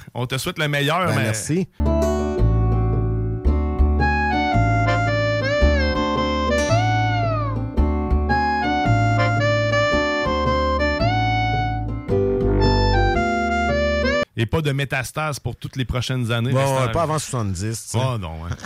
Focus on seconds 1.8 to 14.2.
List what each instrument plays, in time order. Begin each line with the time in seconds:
Already playing: upright bass D2, steel-string acoustic guitar C4 D4
1.85 steel-string acoustic guitar D3 E4
2.02 steel-string acoustic guitar F#4
2.19 steel-string acoustic guitar D4
2.37 upright bass A1, steel-string acoustic guitar A2 F#4
2.72 steel-string acoustic guitar C4
2.93 steel-string acoustic guitar D3
3.45 upright bass D2, steel-string acoustic guitar D2 C4 D4 F#4
3.79 upright bass D2, steel-string acoustic guitar D4
3.99 steel-string acoustic guitar D3 C4, harmonica G#5
4.33 steel-string acoustic guitar D4, harmonica F#5
4.52 upright bass A1, steel-string acoustic guitar A2, harmonica F5
4.87 harmonica C5 D5 F5
5.07 steel-string acoustic guitar D3, harmonica D5
5.41 steel-string acoustic guitar C4, harmonica D5
5.60 steel-string acoustic guitar D2 C4 D4 F#4, upright bass D2
5.95 upright bass D2, steel-string acoustic guitar D4, harmonica C5
6.15 steel-string acoustic guitar D3 C4, harmonica C5
6.47 steel-string acoustic guitar B3, harmonica D5
6.58 steel-string acoustic guitar D4
6.69 upright bass A1, steel-string acoustic guitar A2, harmonica F#5
7.23 steel-string acoustic guitar D3
7.56 steel-string acoustic guitar C4
7.76 steel-string acoustic guitar D2 C4 D4 F#4, upright bass D2
8.10 upright bass D2, steel-string acoustic guitar D4
8.29 steel-string acoustic guitar D3 C4, harmonica G#5
8.64 steel-string acoustic guitar D4, harmonica F#5
8.84 upright bass A1, steel-string acoustic guitar A2, harmonica F5
9.19 harmonica C5 D5 F5
9.37 steel-string acoustic guitar D3, harmonica D5
9.71 steel-string acoustic guitar C4, harmonica D5
9.91 steel-string acoustic guitar D2 C4 D4 F#4, upright bass D2
10.25 upright bass D2, steel-string acoustic guitar D4, harmonica C5
10.45 steel-string acoustic guitar D3 C4, harmonica C5
10.79 steel-string acoustic guitar D4, harmonica D5
11.00 upright bass A1, steel-string acoustic guitar A2, harmonica F#5
11.53 steel-string acoustic guitar D3
11.88 steel-string acoustic guitar C4
12.08 upright bass G1, steel-string acoustic guitar G2 B3 F4 G4
12.41 upright bass G1, steel-string acoustic guitar F4
12.62 steel-string acoustic guitar D3 B3, harmonica A5
12.95 steel-string acoustic guitar F4, harmonica G5
13.14 upright bass D2, steel-string acoustic guitar D3, harmonica F5
13.50 harmonica F5
13.68 steel-string acoustic guitar D3, harmonica D5
14.02 steel-string acoustic guitar B3, harmonica D5